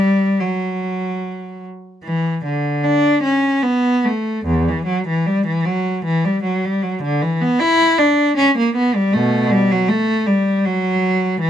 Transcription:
cello
Already playing: G3
0.40 F#3
2.04 E3
2.45 D3
2.84 D4
3.23 C#4
3.63 B3
4.05 A3
4.45 E2
4.68 E3
4.86 F#3
5.08 E3
5.26 G3
5.46 E3
5.65 F#3
6.05 E3
6.25 G3
6.43 F#3
6.65 G3
6.83 F#3
7.03 D3
7.22 E3
7.41 B3
7.59 E4
7.98 D4
8.37 C#4
8.58 A#3
8.76 B3
8.95 G3
9.13 B2 A3
9.51 G3
9.71 F#3
9.88 A3
10.27 G3
10.64 F#3
11.41 E3

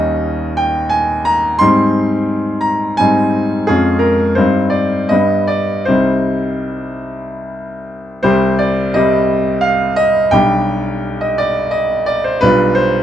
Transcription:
grand piano
Already playing: D#2 G3 C#4 D#4 D#5
0.57 G5
0.89 G#5
1.25 A#5
1.59 G#2 G3 C4 D#4 C6
2.61 A#5
2.97 G#2 G3 C4 D#4 G#5
3.67 F2 G#3 C#4 F4 G#4
3.99 A#4
4.35 G2 G3 C4 D#4 C5
4.70 D5
5.09 G2 G3 B3 D4 D#5
5.47 D5
5.85 C2 G3 C4 D#4 C5
8.23 C2 G3 C4 G4 C5
8.59 D5
8.94 C2 G3 C4 G4 D#5
9.61 F5
9.96 D#5
10.31 B1 G3 D4 G4 G5
11.21 D#5
11.38 D5
11.71 D#5
12.06 D5
12.24 C5
12.41 B1 G3 D4 F4 B4
12.75 C5

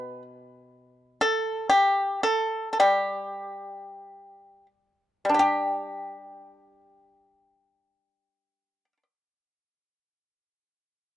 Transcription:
pipa
Already playing: B2 B4
1.21 A4
1.69 G4
2.23 A4
2.73 A4
2.80 G3 G4
5.25 G3
5.29 D4
5.34 G4
5.39 G4

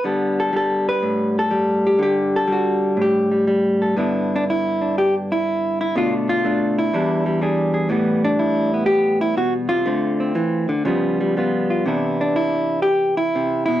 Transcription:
hollow-body jazz guitar
0.04 D3 G3 B3 A4
0.40 A4
0.53 G3 A4
0.89 B4
1.03 A2
1.39 A4
1.51 G3
1.87 G4
1.99 D3 G4
2.36 A4
2.48 G3
2.53 F#4
2.97 A2
3.02 G4
3.31 G3
3.47 G3
3.82 A4
3.97 G2 D3 B3 D4 E4
4.36 D4
4.50 E4
4.81 D4
4.98 G4
5.32 E4
5.81 E4
5.96 B2 D3 A3 D4 F4
6.29 F4
6.45 A3 D4
6.79 E4
6.94 E2 E3 G3 D4
7.26 G3
7.42 G3 D4 G#4
7.74 G#4
7.89 A2 E3 G3 B3
8.25 D4
8.39 E4
8.74 B3
8.86 G4
9.21 E4
9.37 B2 F#4
9.69 C3 F4
9.86 D3 A3 C4
10.20 C4
10.35 E3
10.69 D3
10.85 C#3 F3 G3 B3
11.21 G3
11.37 G3 B3 F4
11.70 F4
11.86 C3 E3 B3 D4 E4
12.21 D4
12.36 E4
12.82 G4
13.17 E4
13.35 C3
13.66 B2 E4

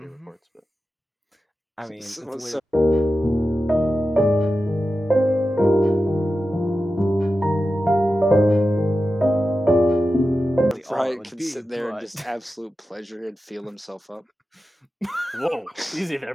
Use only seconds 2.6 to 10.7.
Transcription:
grand piano
2.73 D#2 D#4 G4 A#4
3.23 A#2
3.69 D#3 D#5
4.16 G#2 G#4 D5
4.67 D#3
5.10 C4 C5
5.57 G2 D#4 F4 A#4
6.06 D#3
6.53 F3
6.97 G2
7.42 D#3 A#5
7.87 G3 F5
8.22 D5
8.31 G#2 D#4 G#4 C5
8.77 D#3
9.21 C4 D#5
9.67 F2 F4 G#4 D5
10.14 C3
10.58 G#3 C5

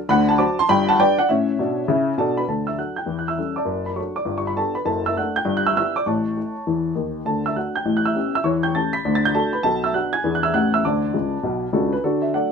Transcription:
upright piano
0.09 D2 D3 F#5 B5
0.29 F#5 A5
0.38 F#3 D4 C5 A5 D6
0.59 A5 C6
0.69 G1 G2 G5 B5
0.89 F#5 A5
0.99 G3 D4 B4 D5 G5
1.19 D5 F#5
1.29 A2 C#4 C#5 E5
1.59 B2 D4
1.88 C#3 E4
2.18 B2 D4 A4 A5
2.37 B4 B5
2.48 D2 D3 A4 A5
2.67 E5 E6
2.78 F#3 D4 A4 F#5 F#6
2.96 G5 G6
3.06 E2 E3
3.19 F#6
3.28 E5 E6
3.38 G3 C#4 A4
3.56 D5 A5 D6
3.65 F#1 F#2
3.86 B5
3.95 F#3 D4 A4 C#5 C#6
4.16 D5 D6
4.25 G1 G2
4.38 C#6
4.47 B5
4.57 B3 D4 G4 A4 A5
4.75 B4 B5
4.85 F#1 F#2 A4 A5
5.06 E5 E6
5.17 A3 D4 A4 F#5 F#6
5.36 G5 G6
5.45 G1 G2
5.57 F#6
5.67 E5 E6
5.76 B3 E4 G4 E5 E6
5.96 D5 D6
6.06 A1 A2 C#5 A5 C#6
6.37 A3 E4
6.67 E2 E3
6.95 D#2 D#3
7.25 D2 D3 A4 A5
7.46 E5 E6
7.56 A3 D4 F#4 F#5 F#6
7.76 G5 G6
7.85 A1 A2
7.97 F#6
8.05 E5 E6
8.15 B3 C#4 G4
8.35 E5 E6
8.44 E2 E3 C#5 C#6
8.63 G5 G6
8.75 A3 C#4 G4 A5 A6
8.93 B5 B6
9.05 D2 D3
9.15 A6
9.25 G6
9.34 A3 D4 F#4 A4 A5
9.53 B4 B5
9.63 B1 B2 A4 A5
9.84 E5 E6
9.93 B3 D4 F#4 F#5 F#6
10.13 G#5 G#6
10.24 E2 E3 B3 D4 G#4
10.35 F#6
10.43 E5 E6
10.54 A1 A2 B3 C#4 G4 F#5 F#6
10.74 E5 E6
10.84 D2 D3 D5 A5 D6
11.14 C#2 C#3
11.43 B1 B2
11.73 C#2 C#3 D4 F#4 A4
11.93 B4
12.04 D3 D4 F#4 A4
12.22 E5
12.34 F#3 A3 D4 A4 D5 F#5

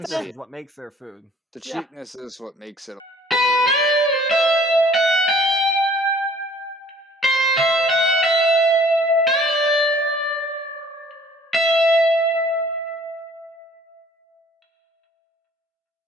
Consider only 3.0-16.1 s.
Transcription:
overdriven electric guitar
3.32 B4
3.67 D5
4.12 C5
4.31 E5
4.94 F#5
5.29 G5
7.24 C5
7.57 E5
7.90 F#5
8.24 E5
9.28 D5
11.55 E5

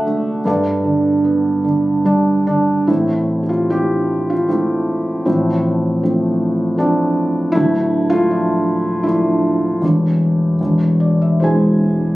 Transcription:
felt piano
Already playing: D3 A3 D4 F#4 A4 D5 E5 F#5
0.06 A3
0.45 G2 A4 B4 D5
0.84 D3
1.24 B3
1.64 D3
2.05 G3 D4
2.47 D3 D4
2.87 A1 A2 A3 C4 E4
3.43 G4
3.49 F4
3.70 A3 C4 E4 G4
4.30 F4
4.48 A3 C4 E4
5.25 A1 A2 F3 A3 C4
6.03 F3 A3 C4
6.78 F3 A3 C4 D4
7.52 D1 D2 A3 E4
8.10 A3 F4
8.30 F3 D4 E5
9.03 F3 A3 D4 E4
9.82 E1 E2
10.61 E1 E2
11.00 D5
11.22 E5
11.40 B2 G#3 E4 G#4 C5 G#5

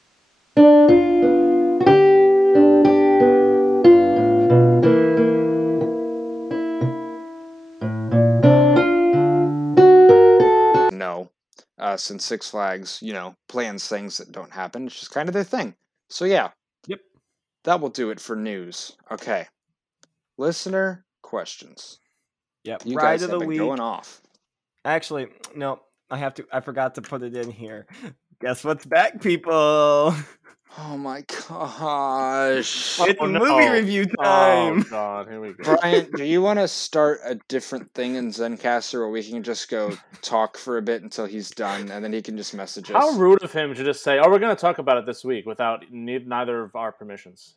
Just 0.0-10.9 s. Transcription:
steel-string acoustic guitar
0.56 D4
0.88 G2 F4
1.22 B3
1.81 F#4
1.87 D3 G4
2.55 D4
2.85 G2 G4
3.20 B3
3.84 G2 F4
4.16 A2
4.50 B2
4.83 C3 E3 A#3 E4
5.17 A#3
5.81 E3
6.51 E4
6.81 C3
7.81 A2
8.11 A#2
8.43 C3 D4
8.76 D2 F4
9.13 D3
9.77 D3 F#4
10.09 A#4
10.40 A4
10.74 D2 F#4

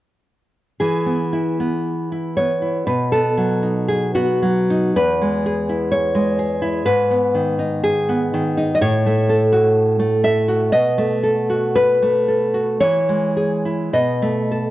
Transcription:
nylon-string guitar
0.80 E3 G#4
1.06 B3
1.33 E4
1.60 B3
2.12 E4
2.37 B3 C#5
2.62 E4
2.87 B2 B4
3.12 B3 A4
3.38 F#3
3.63 D#4
3.89 G#4
4.15 B3 F#4
4.42 F#3
4.70 D#4
4.96 E2 B4
5.22 G#3
5.46 G#4
5.69 E4
5.91 C#5
6.15 G#3
6.39 G#4
6.62 E4
6.85 G#2 B4
7.11 B3
7.35 D#3
7.59 D#4
7.84 G#4
8.09 B3
8.34 D#3
8.57 D#4
8.75 D#5
8.81 A2 C#5
9.06 A3
9.29 A4
9.52 F#4
9.99 A3
10.24 A4 E5
10.48 F#4
10.72 B2 D#5
10.98 A3
11.23 A4
11.49 F#4
11.75 B4
12.02 A3
12.28 A4
12.54 F#4
12.80 E3 C#5
13.09 G#3
13.37 G#4
13.65 E4
13.93 B2 D#5
14.22 A3
14.51 A4

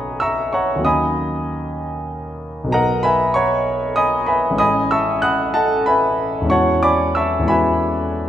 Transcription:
grand piano
Already playing: B1 F#3 B3 C#4 D#4 B4 C#5 D#5 E5 F#5 G#5 A#5 B5 C#6 D#6
0.20 E5 A#5 C#6 E6
0.53 C#5 F#5 A#5 C#6
0.76 D#2 F#3
0.80 A#3 C#4 D#4
0.85 D#5 G#5 B5 D#6
2.64 B1 F#3 B3
2.71 D#4 A#4 D#5 F#5 A#5
3.03 B4 E5 G#5 B5
3.34 C#5 F#5 A#5 C#6
3.96 D#5 G#5 B5 D#6
4.26 B4 E5 G#5 B5
4.50 A1 G#3 C#4
4.56 E4 D#5 B5 D#6
4.60 G#5
4.91 E5 A5 C#6 E6
5.22 F#5 B5 D#6 F#6
5.54 A4 D#5 F#5 A5
5.86 B4 E5 G#5 B5
6.41 E2 G#3
6.46 C#4 E4 F#4
6.50 C#5 F#5 A5 C#6
6.83 D5 G#5 B5 D6
7.15 E5 A5 C#6 E6
7.39 E2 G#3
7.44 C#4 E4
7.48 F#4 B4 E5 G#5 B5

